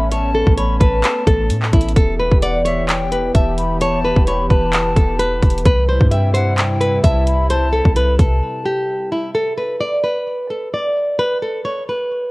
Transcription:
0.00 0.44 A1 loud
0.00 1.92 A3 medium
0.00 1.92 B3 medium
0.00 1.93 C#4 loud
0.00 0.11 B5 medium
0.12 0.30 C#5 loud
0.12 0.55 A5 loud
0.12 closed hi-hat medium
0.35 0.53 A4 medium
0.47 0.80 A1 loud
0.47 kick medium
0.58 0.76 C#5 medium
0.58 0.80 B5 medium
0.58 closed hi-hat medium
0.80 1.03 A1 loud
0.80 1.24 B4 medium
0.80 1.46 A5 medium
0.80 kick loud
0.80 closed hi-hat medium
1.04 clap loud
1.04 closed hi-hat medium
1.27 1.52 A1 loud
1.27 1.70 A4 medium
1.27 kick loud
1.27 closed hi-hat medium
1.50 1.72 A2 loud
1.50 closed hi-hat medium
1.62 clap medium
1.73 1.95 A1 loud
1.73 1.91 E4 medium
1.73 kick medium
1.73 closed hi-hat medium
1.73 open hi-hat medium
1.81 closed hi-hat medium
1.89 closed hi-hat medium
1.96 2.30 E1 loud
1.96 5.62 E3 medium
1.96 5.62 B3 medium
1.96 5.62 G4 medium
1.96 2.14 A4 loud
1.96 kick loud
1.96 closed hi-hat medium
2.19 2.37 B4 medium
2.31 3.31 E1 loud
2.31 kick medium
2.42 2.60 D5 medium
2.42 2.64 F#5 medium
2.42 closed hi-hat medium
2.65 3.09 C#5 medium
2.65 2.87 E5 medium
2.65 closed hi-hat medium
2.89 3.32 G5 medium
2.89 clap loud
2.89 closed hi-hat medium
3.12 3.29 B4 medium
3.12 closed hi-hat medium
3.35 4.13 E1 loud
3.35 3.78 E5 medium
3.35 3.57 A5 medium
3.35 kick loud
3.35 closed hi-hat medium
3.58 3.80 B5 medium
3.58 closed hi-hat medium
3.81 3.99 C#5 loud
3.81 4.24 A5 loud
3.81 closed hi-hat medium
4.04 4.22 B4 medium
4.16 4.49 E1 loud
4.16 kick medium
4.27 4.45 C#5 medium
4.27 4.49 B5 loud
4.27 closed hi-hat medium
4.50 4.94 E1 loud
4.50 4.93 B4 medium
4.50 5.61 A5 medium
4.50 kick loud
4.50 closed hi-hat medium
4.73 clap loud
4.73 closed hi-hat medium
4.96 5.41 E1 loud
4.96 5.14 A4 medium
4.96 kick loud
4.96 closed hi-hat medium
5.19 5.63 B4 medium
5.19 closed hi-hat medium
5.42 5.65 E1 loud
5.42 kick medium
5.42 closed hi-hat medium
5.50 closed hi-hat medium
5.58 closed hi-hat medium
5.66 5.99 C2 loud
5.66 9.31 C3 medium
5.66 9.31 G3 medium
5.66 9.31 E4 medium
5.66 5.84 B4 medium
5.66 kick loud
5.66 closed hi-hat medium
5.89 6.06 C5 medium
6.01 7.00 G2 loud
6.01 kick medium
6.11 6.29 E5 medium
6.11 6.34 G5 medium
6.11 closed hi-hat medium
6.34 6.78 C5 medium
6.34 6.57 F#5 medium
6.34 closed hi-hat medium
6.58 7.01 G5 medium
6.58 clap loud
6.58 closed hi-hat medium
6.81 6.99 B4 medium
6.81 closed hi-hat medium
7.04 7.82 C2 loud
7.04 7.47 E5 medium
7.04 7.26 A5 medium
7.04 kick medium
7.04 closed hi-hat medium
7.27 7.49 B5 medium
7.27 closed hi-hat medium
7.50 7.68 C5 medium
7.50 7.94 A5 loud
7.50 closed hi-hat medium
7.73 7.91 A4 medium
7.85 8.18 C2 loud
7.85 kick medium
7.96 8.14 B4 medium
7.96 8.18 B5 medium
7.96 closed hi-hat medium
8.19 8.42 C2 loud
8.19 8.63 A4 medium
8.19 8.85 A5 medium
8.19 kick loud
8.19 closed hi-hat medium
8.65 9.09 G4 medium
9.12 9.30 E4 medium
9.35 9.53 A4 loud
9.58 9.76 B4 medium
9.81 9.99 D5 medium
10.04 10.47 B4 medium
10.50 10.68 A4 medium
10.74 11.17 D5 medium
11.19 11.37 B4 loud
11.42 11.60 A4 medium
11.65 11.83 C#5 medium
11.89 12.30 B4 medium

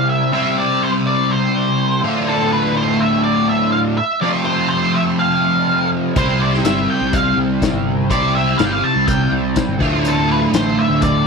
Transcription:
0.00 0.31 C3 medium
0.00 0.32 G3 medium
0.00 0.33 C4 medium
0.00 0.33 E4 medium
0.00 0.33 G4 loud
0.00 0.33 C5 loud
0.09 0.32 E5 loud
0.32 2.02 C3 medium
0.32 2.02 G3 medium
0.32 2.02 C4 medium
0.32 2.02 E4 medium
0.32 2.03 G4 loud
0.32 2.03 C5 loud
0.32 0.58 E5 loud
0.58 0.83 D5 medium
0.83 0.89 C5 medium
1.07 1.32 D5 medium
1.32 2.00 C5 medium
2.02 3.96 D2 medium
2.02 3.96 A2 medium
2.02 3.97 D3 medium
2.02 3.97 A3 medium
2.02 3.97 F4 medium
2.29 2.52 A4 medium
2.53 2.75 B4 medium
2.77 3.02 C5 medium
3.00 3.23 E5 medium
3.24 3.49 D5 medium
3.49 3.72 E5 medium
3.72 3.79 F5 loud
3.98 4.21 E5 loud
4.21 6.15 F2 medium
4.21 6.15 C3 medium
4.21 6.15 F3 loud
4.21 6.16 A3 medium
4.21 6.17 C4 loud
4.21 6.16 F4 loud
4.21 4.28 D5 medium
4.45 4.68 C5 medium
4.70 4.95 C5 medium
4.94 5.01 E5 medium
5.19 5.88 F5 medium
6.16 6.59 C2 loud
6.16 8.08 C3 medium
6.16 8.09 G3 medium
6.16 8.09 C4 loud
6.16 8.10 E4 medium
6.16 8.10 G4 medium
6.16 6.42 C5 medium
6.16 8.11 C5 loud
6.16 kick loud
6.16 closed hi-hat medium
6.42 6.48 D5 medium
6.54 snare soft
6.64 6.86 G1 medium
6.64 6.88 E5 medium
6.64 snare loud
6.64 closed hi-hat medium
6.90 7.15 G5 loud
7.01 7.34 C2 medium
7.13 7.36 F5 medium
7.13 kick loud
7.13 closed hi-hat medium
7.37 7.59 C2 medium
7.62 kick medium
7.62 snare loud
7.62 closed hi-hat medium
7.74 8.12 G1 loud
8.10 8.53 C2 loud
8.10 9.79 C3 medium
8.10 9.79 G3 medium
8.10 9.80 C4 medium
8.10 9.80 E4 medium
8.10 9.80 G4 loud
8.10 9.81 C5 medium
8.10 8.35 D5 medium
8.10 kick loud
8.10 closed hi-hat medium
8.35 8.58 E5 medium
8.58 8.81 G1 medium
8.58 8.65 F5 medium
8.58 snare loud
8.58 closed hi-hat medium
8.65 8.71 G5 medium
8.71 8.84 F5 medium
8.84 9.06 A5 loud
8.96 9.28 C2 medium
9.08 9.31 G5 medium
9.08 kick loud
9.08 closed hi-hat medium
9.32 9.54 C2 loud
9.56 kick medium
9.56 snare loud
9.56 closed hi-hat medium
9.69 9.80 G1 medium
9.79 11.26 D2 loud
9.79 10.45 D2 loud
9.79 11.26 A2 medium
9.79 11.26 D3 medium
9.79 11.26 A3 medium
9.79 11.26 F4 loud
9.79 kick loud
9.79 snare soft
10.05 10.31 A4 medium
10.05 closed hi-hat medium
10.31 10.38 B4 medium
10.54 10.75 A1 medium
10.54 10.80 C5 loud
10.54 snare loud
10.54 closed hi-hat medium
10.79 11.02 E5 loud
10.90 11.22 D2 medium
11.02 11.26 D5 loud
11.02 kick loud
11.02 closed hi-hat medium

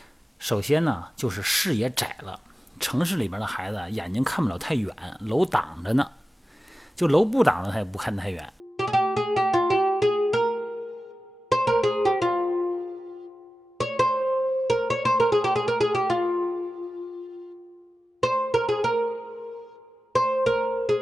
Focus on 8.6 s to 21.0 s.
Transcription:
8.79 8.86 G4 medium
8.87 8.93 G#4 medium
8.93 9.15 G4 medium
9.17 9.36 G#4 medium
9.36 9.55 G4 medium
9.54 9.72 F4 medium
9.70 10.02 G4 medium
10.02 10.33 G#4 medium
10.33 11.10 A#4 medium
11.52 11.67 C5 medium
11.67 11.83 A#4 medium
11.83 12.07 G#4 medium
12.05 12.21 G4 medium
12.22 13.24 F4 medium
13.80 13.99 C#5 medium
13.99 14.69 C5 medium
14.70 14.90 A#4 medium
14.90 15.05 C#5 medium
15.05 15.19 C5 medium
15.20 15.32 A#4 medium
15.32 15.44 G#4 medium
15.44 15.55 G4 medium
15.56 15.67 G#4 medium
15.68 15.80 A#4 medium
15.81 15.93 G#4 medium
15.95 16.08 G4 medium
16.10 17.51 F4 medium
18.23 18.54 C5 medium
18.54 18.68 A#4 medium
18.69 18.82 G#4 medium
18.84 19.74 A#4 medium
20.15 20.44 C5 medium
20.46 20.89 A#4 medium
20.89 21.02 G#4 medium

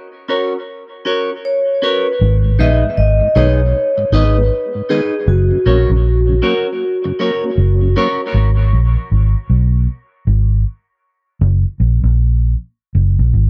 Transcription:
0.28 0.52 C#4 medium
0.28 0.53 F#4 medium
0.28 0.53 A#4 medium
0.28 0.53 C#5 medium
1.05 1.29 C#4 medium
1.05 1.29 F#4 medium
1.05 1.30 A#4 medium
1.05 1.30 C#5 medium
1.45 1.84 C#5 medium
1.82 2.06 C#4 medium
1.82 2.06 F#4 medium
1.82 2.06 A#4 medium
1.82 2.62 B4 medium
1.82 2.07 C#5 medium
2.21 2.57 G#1 loud
2.44 2.52 G#2 medium
2.59 2.82 A#1 medium
2.59 2.71 D#3 medium
2.59 2.71 G#3 medium
2.59 2.71 B3 medium
2.59 2.82 D#4 medium
2.59 2.83 G#4 medium
2.59 2.83 B4 medium
2.59 2.83 D#5 medium
2.59 2.99 E5 medium
2.84 2.90 G#2 medium
2.97 3.20 G#1 medium
2.97 3.37 D#5 loud
3.21 3.28 G#2 medium
3.35 3.72 B1 medium
3.35 3.47 D#3 medium
3.35 3.47 G#3 medium
3.35 3.48 B3 medium
3.35 3.59 D#4 medium
3.35 3.59 G#4 medium
3.35 3.60 B4 medium
3.35 4.09 C#5 loud
3.35 3.60 D#5 medium
3.97 4.05 G#2 medium
3.97 muted clean electric guitar stroke soft
4.12 4.49 G#1 medium
4.12 4.24 D#3 medium
4.12 4.24 G#3 medium
4.12 4.24 B3 medium
4.12 4.36 D#4 medium
4.12 4.37 G#4 medium
4.12 4.37 B4 medium
4.12 4.93 B4 loud
4.12 4.37 D#5 medium
4.37 4.44 G#3 medium
4.37 4.44 B3 medium
4.75 4.82 G#2 medium
4.89 5.01 D#3 medium
4.89 5.01 G#3 medium
4.89 5.01 B3 medium
4.89 5.13 D#4 medium
4.89 5.13 G#4 medium
4.89 5.29 G#4 medium
4.89 5.14 B4 medium
4.89 5.14 D#5 medium
5.28 5.50 F#1 loud
5.28 7.92 F#4 medium
5.51 5.58 F#2 medium
5.51 5.58 C#3 medium
5.66 5.88 A#1 medium
5.66 5.77 F#3 medium
5.66 5.78 A#3 medium
5.66 5.89 C#4 medium
5.66 5.78 C#4 medium
5.66 5.90 F#4 medium
5.66 5.90 A#4 medium
5.66 5.90 C#5 medium
5.90 6.40 A#1 medium
5.90 5.97 F#2 medium
5.90 5.97 C#3 medium
6.28 6.35 F#2 medium
6.28 6.35 C#3 medium
6.42 6.54 F#3 medium
6.42 6.55 A#3 medium
6.42 6.66 C#4 medium
6.42 6.54 C#4 medium
6.42 6.66 F#4 medium
6.42 6.66 A#4 medium
6.42 6.67 C#5 medium
7.04 7.12 F#2 medium
7.04 7.12 C#3 medium
7.04 muted clean electric guitar stroke medium
7.19 7.31 F#3 medium
7.19 7.31 A#3 medium
7.19 7.43 C#4 medium
7.19 7.31 C#4 medium
7.19 7.43 F#4 medium
7.19 7.44 A#4 medium
7.19 7.44 C#5 medium
7.44 7.51 A#3 medium
7.44 7.51 C#4 medium
7.58 7.94 F#1 medium
7.81 7.89 F#2 medium
7.81 7.89 C#3 medium
7.96 8.08 F#3 medium
7.96 8.08 A#3 medium
7.96 8.20 C#4 medium
7.96 8.08 C#4 medium
7.96 8.20 F#4 medium
7.96 8.20 A#4 loud
7.96 8.20 C#5 loud
8.34 8.71 G#1 loud
8.73 8.95 A#1 medium
9.12 9.34 G#1 medium
9.50 9.86 B1 medium
10.27 10.63 G#1 medium
11.41 11.63 F#1 loud
11.80 12.02 A#1 medium
12.03 12.54 A#1 medium
12.95 13.17 F#1 medium
13.19 13.33 A#1 medium
13.34 13.49 G#1 medium

